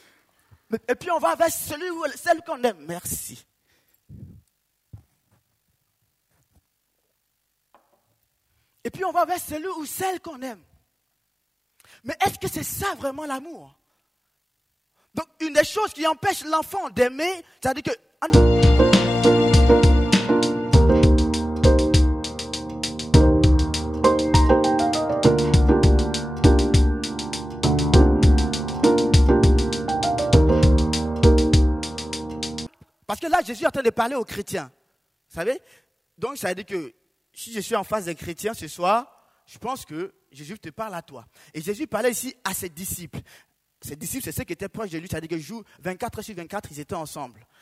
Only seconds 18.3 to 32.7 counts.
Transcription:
<<
  \new Staff \with { instrumentName = "Felt piano" } { \time 4/4 \key ees \major \tempo 4 = 100 << { r1 | r1 | r4. c'''8 bes''16 g''16 g''16 f''16 ees''16 d''8. | r1 |
r2. r16 g''16 f''16 d''16~ | d''16 r2. r8. | } \\ { <bes d' f' bes'>8. <bes d' f' c''>8. <bes d' f' bes'>8. <bes d' f' bes'>8. r16 <bes d' f' bes'>8. | <bes ees' g' bes'>16 <bes ees' g' c''>4 r16 <bes ees' g' c''>4.~ <bes ees' g' c''>16 r8. | <bes ees' g' bes' c''>4~ <bes ees' g' bes' c''>16 r16 <bes ees' g' c''>8. <bes ees' g' c''>4~ <bes ees' g' c''>16 <bes d' f' bes'>8~ | <bes d' f' bes'>16 <bes d' f' g'>4 r16 <bes d' f' g'>4.~ <bes d' f' g'>16 r8. |
<bes c' d' f' g'>4~ <bes c' d' f' g'>16 r16 <bes d' f' bes'>8. <bes d' f' g'>4. r16 | <bes ees' g' bes'>16 <bes ees' g' c''>4 r16 <bes ees' g' bes'>4.~ <bes ees' g' bes'>16 r8. | } >> }
  \new Staff \with { instrumentName = "Felt piano" } { \clef bass \time 4/4 \key ees \major <bes,, bes,>1 | <ees, ees>1 | <ees, ees>2.~ <ees, ees>8 <d, d>8~ | <d, d>2.~ <d, d>8 <d, d>8~ |
<d, d>2.~ <d, d>8 r8 | <ees, ees>1 | }
  \new Staff \with { instrumentName = "String section" } { \time 4/4 \key ees \major <bes, f d' bes' f''>1 | r1 | r1 | r1 |
r1 | r1 | }
  \new DrumStaff \with { instrumentName = "Drums" } \drummode { \time 4/4 <hh bd>8 <hh bd sn>8 <hh sn>8 hh8 <hh bd>8 <hh bd>8 <hh sn>8 hh8 | <hh bd>8 <hh bd>16 hh16 hh8 <hh bd>16 hh16 <hh bd>8 hh16 hh16 hh8 hh16 hh16 | <hh bd>8 <hh bd>16 hh16 hh8 hh16 hh16 <hh bd>8 hh16 hh16 hh8 hh16 hh16 | <hh bd>8 <hh bd>16 hh16 hh8 <hh bd>16 hh16 <hh bd>8 hh16 hh16 hh8 hh16 hh16 |
<hh bd>8 <hh bd>16 hh16 hh16 hh16 hh16 hh16 <hh bd>8 <hh bd>16 hh16 hh16 hh16 hh16 hh16 | <hh bd>8 <hh bd>16 hh16 hh8 <hh bd>16 hh16 <hh bd>8 hh16 hh16 hh8 hh16 hh16 | }
>>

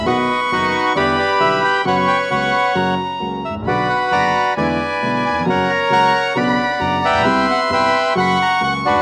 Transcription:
<<
  \new Staff \with { instrumentName = "Violin" } { \time 4/4 \key b \minor \tempo 4 = 133 cis'''2 b''2 | cis'''2 ais''4. r8 | b''2 gis''2 | ais''2 b''4 ais''4 |
c'''2 cis'''2 | }
  \new Staff \with { instrumentName = "Bandoneon" } { \time 4/4 \key b \minor << { fis''8 dis''8 b'4 d''8 d''8 e''8 g''8 | fis''8 g''8 fis''4. r4 e''8 | d''8 fis''8 ais''4 gis''8 r4 gis''8 | fis''8 ais''8 cis'''4 b''8 r4 g''8~ |
g''8 fis''8 g''4 b''8 ais''8 fis''8 b'8 | } \\ { <b' dis''>4 <dis' fis'>4 <g' b'>2 | <b' cis''>4 <b' cis''>4. r4. | <fis' b'>4 <d'' fis''>4 <b' d''>2 | <ais' cis''>4 <fis'' ais''>4 <d'' fis''>4. <b' e''>8~ |
<b' e''>4 <b' e''>4 fis''4. <d' fis'>8 | } >> }
  \new Staff \with { instrumentName = "Grand piano" } { \clef bass \time 4/4 \key b \minor <b,, b, dis fis b fis'>8 r8 <fis,, fis, dis fis b fis'>8 r8 <e, d e g b e'>8 r8 <b,, b, d g b e'>8 r8 | <fis, cis fis b fis'>8 r8 <cis, cis fis b fis'>8 r8 <fis, cis fis ais fis'>8 r8 <cis, cis fis ais fis'>8 r32 gis,,32 a,,32 ais,,32 | <b,, b, d fis b fis'>8 r8 <fis,, fis, d fis b fis'>8 r8 <e, d e gis b e'>8 r8 <b,, b, d gis b e'>8 r32 dis,32 e,32 eis,32 | <fis, cis fis ais fis'>8 r8 <cis, cis fis ais fis'>8 r8 <b,, b, cis fis b d'>8 r8 <fis,, fis, cis fis b d'>8 r32 a,,32 ais,,32 b,,32 |
<c, c g b e'>8 r8 <g,, g, c g b e'>8 r8 <fis, cis fis ais fis'>8 r8 <cis, cis fis ais fis'>8 r32 gis,,32 a,,32 r32 | }
>>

